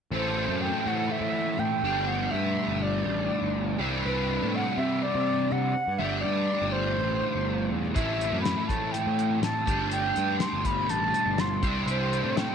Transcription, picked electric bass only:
0.11 A1
0.48 F#2
0.86 A2
1.21 A2
1.59 A2
1.83 G1
2.33 G2
2.68 G1
3.06 A1
3.42 G1
3.79 C2
4.05 C2
4.43 A2
4.77 C3
5.15 C3
5.52 C3
5.87 G2
6.00 G1
6.24 G2
6.61 G1
6.98 A1
7.35 G1
7.71 E2
7.96 A1
8.32 F#2
8.69 A2
9.07 A2
9.42 A2
9.67 G1
10.17 G2
10.53 G1
10.89 A1
11.26 G1
11.63 C2
11.87 C2
12.24 A2

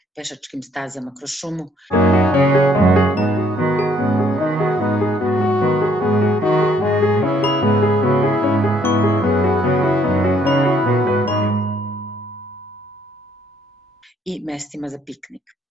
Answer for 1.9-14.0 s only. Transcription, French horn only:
1.93 D#4
2.34 C#4
2.75 C#4
3.16 D#4
3.58 F#4
3.99 C#4
4.39 D#4
4.60 F#4
4.81 D#4
5.21 F#4
6.01 G#4
6.42 F#4
6.82 G#4
7.23 E4
7.63 G#4
8.04 F#4
8.23 E4
8.83 E4
9.23 G#4
9.63 F#4
9.84 E4
10.05 D#4
10.25 C#4
10.46 D#4
10.66 E4
10.87 F#4
11.27 D#4

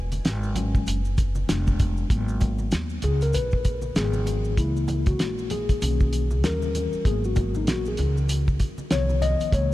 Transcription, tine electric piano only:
Already playing: B4 G#5
0.56 F#3 G#3 C#4
1.48 G#3 B3 D4
2.10 F#3 A#3 B3
3.04 G#4
3.23 A#4
3.34 B4
3.95 D#3 F3 B3 G#4
4.57 E3 G#3 A#3 E4
5.08 F#4
5.51 G#4
5.82 D#3 A#3 C#4
6.44 E3 G3 C#4 A#4
7.06 F#3 A#3 B3 G#4
7.26 F#4
7.57 D#4
7.69 F#4
7.88 G#4
8.91 D#3 F3 B3 C#5
9.22 D#5
9.53 E3 G#3 A#3 C#5

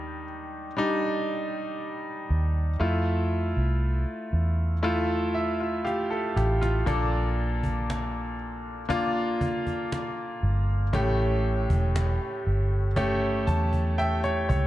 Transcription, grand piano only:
Already playing: D#3 G3 D4 D#4
0.77 G3 D4 D#4
2.80 A3 E4 F4
4.83 A3 E4 F4
5.34 E5
5.60 F4
5.85 G4 F5
6.10 A4
6.36 G4
6.61 F4
6.86 A#2 A#3 D4 A4
8.89 A#3 D4 F4
10.93 A2 A3 C#4 G4
12.96 A3 C#4 G4
13.47 A5
13.98 E5 G5
14.24 C#5
14.49 C#5

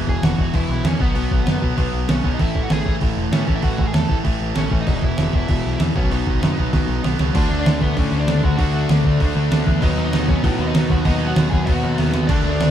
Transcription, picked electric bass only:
0.07 E1
0.23 E1
0.39 E1
0.54 E1
0.69 B1
0.84 E2
1.01 B1
1.16 B1
1.31 B1
1.47 F#2
1.62 B1
1.78 B1
1.94 B1
2.09 B1
2.24 B1
2.39 A1
2.55 A1
2.71 A1
2.86 A1
3.01 A1
3.17 E1
3.32 A2
3.48 A1
3.63 A1
3.79 A1
3.94 E2
4.09 A1
4.25 A1
4.41 A1
4.57 A1
4.72 A1
4.87 E1
5.03 E1
5.19 E1
5.34 E1
5.49 E1
5.66 B1
5.81 E2
5.96 B1
6.12 B1
6.27 B1
6.43 F#2
6.58 B1
6.73 B1
6.89 B1
7.04 B1
7.20 C#2
7.35 D2
7.50 D2
7.66 D2
7.97 A2
8.12 D2
8.27 D2
8.43 D2
8.59 D2
8.89 D2
9.05 D2
9.20 D2
9.36 D2
9.51 D2
9.66 E2
9.82 D#2
9.98 D#2
10.13 D#2
10.44 A2
10.59 D#2
10.75 D#2
10.90 D#2
11.06 D#2
11.37 D#2
11.52 D#2
11.67 D#2
11.84 D#2
11.99 D#2
12.14 D#2
12.29 D2
12.44 D2
12.60 D2

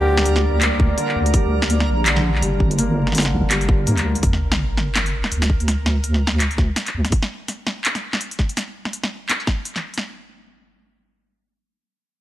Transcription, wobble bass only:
Already playing: D2
1.16 D2
1.88 A#1
2.42 G1
2.60 G1
3.32 A#1
3.43 G1
3.87 G2
3.97 D2
4.23 G1
5.32 D2
6.94 D2

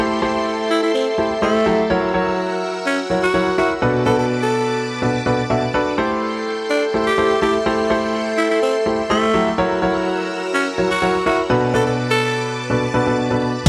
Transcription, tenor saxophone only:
0.70 E4
0.83 E4
0.94 C4
1.42 A3
2.86 C#4
3.23 F#4
3.58 F#4
4.06 A4
4.19 A4
4.43 A4
6.70 D4
7.07 G4
7.42 G4
8.38 E4
8.51 E4
8.62 C4
9.10 A3
10.54 C#4
10.91 F#4
11.26 F#4
11.74 A4
11.87 A4
12.11 A4

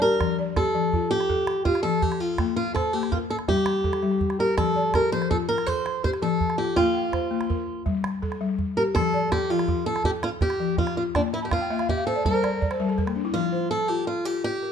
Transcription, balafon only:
0.02 G4
0.20 F3
0.38 D5
0.56 G4
0.75 F3
0.93 F4
1.30 A4
1.66 G4
1.84 F3
2.20 F4
2.39 A#3
2.75 C5
2.94 A#3
3.12 A#4
3.48 G3
3.84 A4
4.03 G3
4.39 G4
4.57 F3
4.76 D5
4.94 G4
5.12 F3
5.30 F4
5.67 A4
6.03 G4
6.22 F3
6.58 F4
6.76 A#3
6.94 G5
7.12 C5
7.31 A#3
7.50 A#4
7.86 G3
8.22 A4
8.41 G3
8.77 G4
8.96 F3
9.14 D5
9.32 G4
9.51 F3
9.68 F4
10.05 A4
10.42 G4
10.60 F3
10.97 F4
11.15 A#3
11.42 A5
11.51 F5
11.61 G5
11.70 A#3 E5
11.80 F5
11.89 E5
11.98 F5
12.07 C5
12.16 D5
12.25 G3 A#4
12.34 C5
12.43 D5
12.52 A#4
12.61 D5
12.71 C5
12.80 G3 A#4
12.89 A4
12.98 A#4
13.07 A#3
13.16 D4
13.25 E4
13.34 F3
13.52 C5
13.89 F4
14.25 F4
14.63 A#4

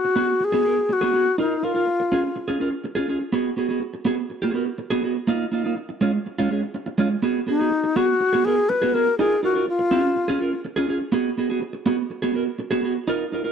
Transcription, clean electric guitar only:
0.05 muted clean electric guitar stroke
0.16 B3 F#4 G#4
0.28 muted clean electric guitar stroke
0.40 muted clean electric guitar stroke
0.52 B3 F#4 G#4
0.65 B3 F#4 A#4
0.77 muted clean electric guitar stroke
0.89 muted clean electric guitar stroke
1.01 B3 F#4 G#4
1.13 B3 F#4 G#4
1.26 muted clean electric guitar stroke
1.38 D#4 F4 A#4
1.63 D#4 F4 A#4
1.75 D#4 F4 A#4
1.87 muted clean electric guitar stroke
2.00 muted clean electric guitar stroke
2.12 C#4 F4 G#4
2.24 muted clean electric guitar stroke
2.36 muted clean electric guitar stroke
2.48 C#4 F4 G#4
2.60 C#4 F4 A#4
2.71 muted clean electric guitar stroke
2.84 muted clean electric guitar stroke
2.95 C#4 F4 G#4
3.08 C#4 F4 G#4
3.20 muted clean electric guitar stroke
3.32 B3 F#4 G#4
3.57 B3 F#4 G#4
3.69 B3 F#4 G#4
3.82 muted clean electric guitar stroke
3.94 muted clean electric guitar stroke
4.05 B3 F#4 G#4
4.18 muted clean electric guitar stroke
4.30 muted clean electric guitar stroke
4.42 B3 F#4 G#4
4.54 B3 F#4 A#4
4.66 muted clean electric guitar stroke
4.78 muted clean electric guitar stroke
4.90 B3 F#4 G#4
5.03 B3 F#4 G#4
5.15 muted clean electric guitar stroke
5.27 A#3 D#4 F4
5.52 A#3 D#4 F4
5.64 A#3 D#4 F4
5.77 muted clean electric guitar stroke
5.89 muted clean electric guitar stroke
6.01 G#3 C#4 F4
6.14 muted clean electric guitar stroke
6.26 muted clean electric guitar stroke
6.38 G#3 C#4 F4
6.50 G#3 C#4 G#4
6.63 muted clean electric guitar stroke
6.74 muted clean electric guitar stroke
6.86 muted clean electric guitar stroke
6.98 G#3 C#4 F4
7.11 muted clean electric guitar stroke
7.22 B3 F#4 G#4
7.47 B3 F#4 G#4
7.60 B3 F#4 G#4
7.71 muted clean electric guitar stroke
7.84 muted clean electric guitar stroke
7.96 B3 F#4 G#4
8.08 muted clean electric guitar stroke
8.20 muted clean electric guitar stroke
8.33 B3 F#4 G#4
8.45 B3 F#4 A#4
8.58 muted clean electric guitar stroke
8.70 muted clean electric guitar stroke
8.82 B3 F#4 G#4
8.94 B3 F#4 G#4
9.07 muted clean electric guitar stroke
9.19 D#4 F4 A#4
9.43 D#4 F4 A#4
9.55 D#4 F4 A#4
9.68 muted clean electric guitar stroke
9.79 muted clean electric guitar stroke
9.91 C#4 F4 G#4
10.04 muted clean electric guitar stroke
10.16 muted clean electric guitar stroke
10.28 C#4 F4 G#4
10.41 C#4 F4 A#4
10.53 muted clean electric guitar stroke
10.65 muted clean electric guitar stroke
10.76 C#4 F4 G#4
10.88 C#4 F4 G#4
11.01 muted clean electric guitar stroke
11.12 B3 F#4 G#4
11.38 B3 F#4 G#4
11.50 B3 F#4 G#4
11.62 muted clean electric guitar stroke
11.73 muted clean electric guitar stroke
11.86 B3 F#4 G#4
11.98 muted clean electric guitar stroke
12.10 muted clean electric guitar stroke
12.22 B3 F#4 G#4
12.34 B3 F#4 A#4
12.46 muted clean electric guitar stroke
12.59 muted clean electric guitar stroke
12.71 B3 F#4 G#4
12.83 B3 F#4 G#4
12.96 muted clean electric guitar stroke
13.07 D#4 F4 A#4
13.32 D#4 F4 A#4
13.44 D#4 F4 A#4

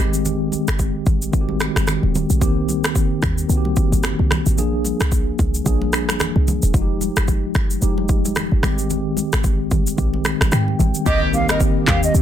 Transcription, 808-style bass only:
0.00 G#1
0.68 G1
1.07 G#1
1.33 G#1
1.76 G1
2.03 D#1
2.30 A#1
2.41 C2
2.84 D#2
3.23 D#2
3.49 C2
3.92 G1
4.19 C2
4.46 G#1
4.58 A#1
5.00 C2
5.39 C2
5.66 A#1
6.09 G#1
6.36 C2
6.63 D#1
6.74 F1
7.17 G1
7.55 G1
7.82 F1
8.25 D#1
8.52 G1
8.63 G#1
9.33 G#1
9.71 A#1
9.98 A#1
10.41 G#1
10.52 G#2
10.79 G#1
11.06 C2
11.49 D#2
11.88 D#2
12.14 C2

